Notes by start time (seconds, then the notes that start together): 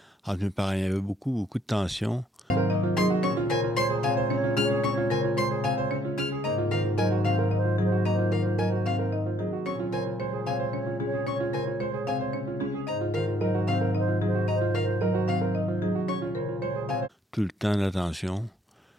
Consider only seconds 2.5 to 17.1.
Already playing: G#2 C3 D#3 F#3 G#3 A#3 C4 F5
2.54 A#4 C5
2.70 A#3 D#4 D#5
2.82 F4 C5
2.97 F#3 D#4 G#4 C6
3.10 F#4
3.23 A#2 C4 C#4 C#5 C#6
3.37 F4
3.50 C#3 A#4 C5 C#5 G#5
3.64 F4
3.77 G#3 C5 C#5 C6
3.90 G#4
4.03 C3 C4 F5 G#5
4.08 C#5
4.17 C5
4.30 C4 C#4 C#5
4.35 C#5
4.44 F4
4.57 G#3 C#4 G#4 F6
4.63 C#5
4.70 G#4
4.84 C4 C#4 C#5 C#6
4.92 C#5
4.97 F4
5.10 C#3 A#4 C5 G#5
5.19 C#5
5.24 F4
5.37 G#3 C5 C#5 C6
5.47 G#4 C#5
5.64 C3 C4 F5 G#5
5.75 C5 C#5
5.91 C4 C#4 C#5
6.04 F4 C#5
6.18 G#3 C#4 G#4 F6
6.32 G#4
6.44 G#2 A#3 D#4 C5 D#5 A#5
6.58 F4
6.71 D#3 A#4 C5 F5
6.85 F4
6.98 F#3 A#4 C5 D#5 G#5
7.12 F#4
7.25 C3 C4 F5
7.29 C5
7.39 A#4
7.51 D#4 D#5
7.57 C5
7.65 F4
7.78 F#3 D#4 G#4
7.85 C5
7.92 F#4
8.05 A#3 D#4 D#5 A#5
8.13 C5
8.19 F4
8.32 D#3 A#4 F5
8.41 C5
8.45 F4
8.58 F#3 A#4 D#5 G#5
8.69 F#4 C5
8.86 C3 C4 F5
8.96 A#4 C5
9.12 D#4 D#5
9.25 F4 C5
9.39 F#3 D#4 G#4
9.53 F#4
9.66 A#2 C4 C#4 C#5 C#6
9.79 F4
9.93 C#3 A#4 C5 C#5 G#5
10.06 F4
10.19 G#3 C5 C#5
10.33 G#4
10.46 C3 C4 C#5 F5 G#5
10.60 C5
10.73 C#4 C#5
10.78 C#5
10.86 F4
11.00 G#3 C#4 G#4
11.06 C#5
11.13 G#4
11.27 C4 C#4 C#5 C#6
11.34 C#5
11.40 F4
11.53 C#3 A#4 C5 G#5
11.62 C#5
11.67 F4
11.80 G#3 C5 C#5
11.90 C#5
11.94 G#4
12.07 C3 C4 F5 G#5
12.18 C5 C#5
12.33 C#4 C#5
12.46 F4 C#5
12.60 G#3 C#4 G#4
12.74 G#4
12.87 G#2 D#4 C5 D#5 A#5
13.01 F4
13.14 D#3 A#4 C5 F5
13.28 F4
13.41 F#3 A#4 C5 D#5
13.55 F#4
13.67 C3 C4 F5
13.71 C5
13.81 A#4
13.95 D#4 D#5
13.99 C5
14.08 F4
14.21 F#3 D#4 G#4
14.27 C5
14.35 F#4
14.48 D#4 D#5 A#5
14.55 C5
14.61 F4
14.75 D#3 A#4 F5
14.83 C5
14.88 F4
15.01 F#3 A#4 D#5
15.11 F#4 C5
15.28 C3 C4 F5
15.39 A#4 C5
15.55 D#4 D#5
15.67 F4 C5
15.82 F#3 D#4 G#4
15.95 F#4
16.08 A#2 C#4 C#5 C#6
16.22 F4
16.35 C#3 A#4 C5 C#5
16.49 F4
16.62 G#3 C5 C#5
16.75 G#4
16.89 C3 C4 C#5 F5 G#5
17.02 C5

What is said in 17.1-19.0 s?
tout le temps de la tension.